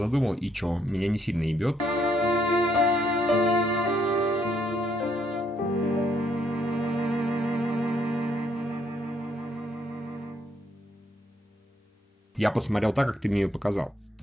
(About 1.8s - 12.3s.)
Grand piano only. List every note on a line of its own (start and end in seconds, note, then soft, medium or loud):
1.80 3.26 D2 medium
1.80 2.12 D4 medium
1.80 1.96 F4 medium
1.80 2.71 D5 loud
1.96 2.38 F4 medium
2.21 2.64 A2 medium
2.49 2.92 F4 medium
2.74 3.19 D4 medium
2.74 3.25 F5 loud
3.04 3.47 F4 medium
3.29 3.75 A2 medium
3.29 4.97 D5 loud
3.59 4.03 F4 medium
3.87 4.32 D4 medium
4.15 4.60 F4 medium
4.45 4.90 A2 medium
4.73 5.20 F4 medium
5.00 5.49 D4 medium
5.00 5.55 C5 medium
5.32 5.61 F4 medium
5.59 10.23 G2 medium
5.59 5.88 G4 medium
5.68 10.30 G3 medium
5.75 10.37 A#3 medium
5.83 10.44 D4 medium
5.89 10.51 G4 medium
5.97 10.58 D5 medium